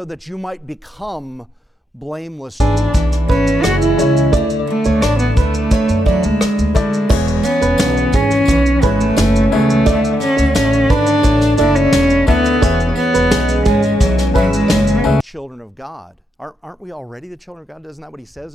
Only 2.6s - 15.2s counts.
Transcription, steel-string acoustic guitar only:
Already playing: E2 E4
2.94 E3
3.28 E4
3.63 G#3
3.98 C#4
4.34 D3
4.67 D4
5.02 E4
5.37 D4
5.71 A3
6.06 E4
6.75 D4
7.09 E2
7.43 C#4
8.14 C#4
8.48 E3
8.82 E4
9.18 C#4
9.86 D3
10.20 D4
10.56 A3
10.90 D4
11.24 A3
11.59 E4
12.28 A3
12.63 E2
12.97 C#4
13.32 G#3
13.66 C#4
14.01 E3
14.35 E4
14.70 C#4

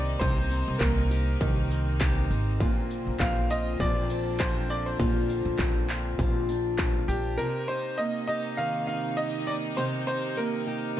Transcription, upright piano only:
Already playing: D5
0.19 C5
0.79 A#4
3.20 F5
3.51 D#5
3.80 D5
4.40 C5
4.70 D5
4.86 C5
7.08 G4
7.38 A#4
7.68 C5
7.98 D#5
8.28 D#5
8.57 F5
8.87 F5
9.17 D#5
9.47 D5
9.77 C5
10.07 C5
10.37 A#4

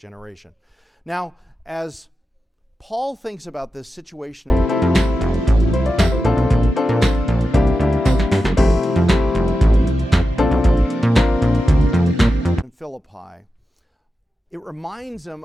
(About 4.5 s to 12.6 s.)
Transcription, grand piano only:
Already playing: C4 E4 G4 A4
4.69 C4 E4 G4 A4
5.73 E4 C5
5.86 F4 D5
5.99 G4 E5
6.12 E4 C5
6.24 C4 D4 F4 A4
6.76 C4 D4 F4 A4
7.54 A#3 D4 E4 G4
7.79 A#3 D4 E4 G4
8.57 A3 C4 E4 G4
9.09 A3 C4 E4 G4
10.38 C4 D4 F4 A4
11.16 C4 D4 F4 A#4

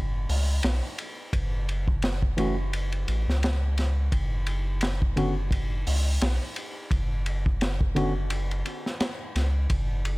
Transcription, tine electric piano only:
2.37 E3 A3 C#4 F#4
5.16 D3 B3 C#4 F#4
7.95 D3 B3 C#4 F#4

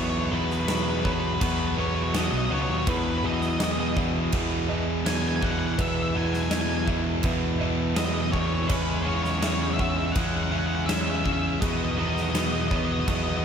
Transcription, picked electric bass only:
Already playing: E2
0.31 E2
1.41 E2
2.32 B1
2.51 C#2
2.69 D#2
2.88 E2
3.24 E2
4.33 E2
5.79 E2
6.15 E2
7.24 E2
8.70 E2
9.07 E2
10.16 E2
11.62 E2
11.97 E2
13.08 E2

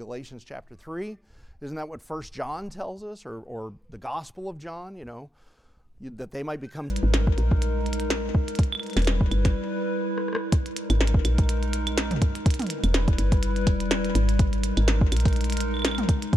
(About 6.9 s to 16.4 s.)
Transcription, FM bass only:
7.03 G#1
7.38 A#1
8.97 E1
9.31 G1
10.90 G#1
11.25 A#1
12.84 E1
13.18 G1
13.67 E1
14.15 G#1
14.77 G#1
15.12 A#1

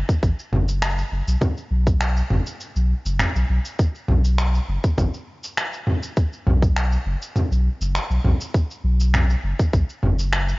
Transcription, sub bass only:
0.23 A1
0.52 F#1
1.12 F#1
1.27 B1
1.71 B1
2.30 F#1
2.76 B1
3.05 F#1
3.35 B1
3.49 B1
4.09 B1
4.69 F#1
4.98 A1
6.47 B1
7.06 F#1
7.51 B1
7.81 F#1
8.10 B1
8.25 B1
8.84 B1
9.44 F#1
9.73 B1
10.03 F#1

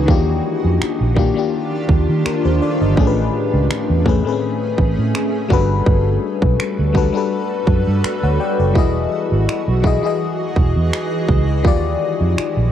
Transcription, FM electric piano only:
Already playing: E3 C#4 D#4 F#4 G#4
0.06 D#3 A#3 D4 F4
0.11 G4
1.14 D#3 A#3 D4 F4
1.19 G4
1.34 D#3 A#3 D4 F4
1.39 G4
2.25 F4 A#4
2.45 G4 C5
2.62 A4 D5
2.81 A#4 D#5
2.96 A2 A3 C#4 G#4
3.01 A4
3.07 B4
4.04 A2 A3 C#4 G#4
4.09 B4
4.24 A2 A3 C4 G#4
4.28 B4
4.32 C#4
5.49 G3 D4 F#4 A4
5.53 B4
6.93 G3 D4 F#4 A4
6.98 B4
7.13 G3 D4 F#4 A4
7.17 B4
8.23 C#5 F#5
8.40 D5 G5
8.60 A4 D5
8.74 E3 E4 F#4 G#4
8.78 D#5
9.82 E3 E4 F#4 G#4
9.87 D#5
10.02 E3 E4 F#4 G#4
10.06 D#5
11.63 D#3 D#4 F4 G4
11.67 D5

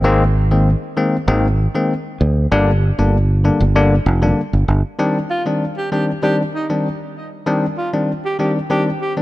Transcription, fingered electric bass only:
Already playing: G#1
1.28 G#1
2.21 D2
2.52 G1
2.99 G1
3.60 G1
4.06 F1
4.53 G1
4.68 G1

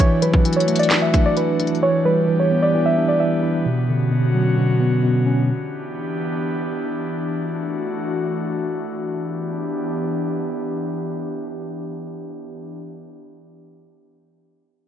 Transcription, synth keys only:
0.00 C#5
0.22 B4
0.56 C#5
0.79 D5
1.02 E5
1.26 D5
1.37 B4
1.83 C#5
2.05 B4
2.40 C#5
2.62 D5
2.86 E5
3.08 D5
3.20 E5

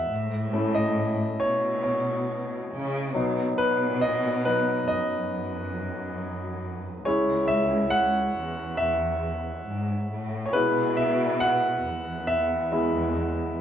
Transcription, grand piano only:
Already playing: E5 F#5
0.53 A3 C#4 E4
0.75 D#5
1.40 C#5
1.83 C#5
3.14 F#3 B3 D#4
3.58 B4
4.01 D#5
4.45 F#3 B3 D#4 B4
4.88 D#5
7.05 G#3 C#4 E4 C#5
7.48 E5
7.90 F#5
8.77 E5
10.46 C#5
10.53 G#3 B3 E4 B4
10.97 E5
11.40 F#5
12.27 E5
12.72 G#3 B3 E4

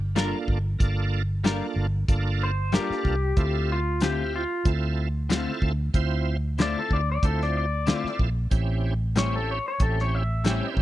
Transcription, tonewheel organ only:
0.15 A#3 D4 F4 A4
0.79 A#3 D4 F4 A4
1.43 A#3 D4 F4 A4
2.08 A#3 D4 F4 A4
2.72 A#3 D4 F4 A4
3.37 C4 E4 F4 A4
4.01 C4 E4 F4 G4
4.65 C4 E4 F4 A4
5.29 C4 E4 F4 A4
5.94 C4 E4 F4 C5
6.58 C4 E4 F4 A4
7.23 C4 E4 F4 C5
7.86 C4 E4 F4 A4
8.51 C4 C#4 E4 G4
9.15 C4 C#4 E4 G4
9.80 C4 C#4 E4 G4
10.45 C4 C#4 E4 G4

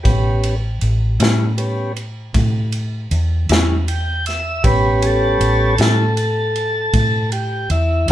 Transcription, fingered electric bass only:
0.05 A1
0.82 A1
1.20 A2
2.34 A2
3.11 E2
3.50 E2
4.64 A1
5.40 A1
5.79 A2
6.94 A2
7.70 E2

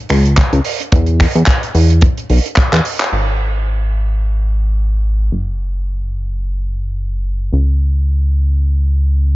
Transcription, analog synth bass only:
0.10 C#2
0.53 C#2
0.92 E2
1.35 E2
1.75 E2
2.30 B1
2.73 E2
3.12 G#1
5.32 F#1
7.52 C#2

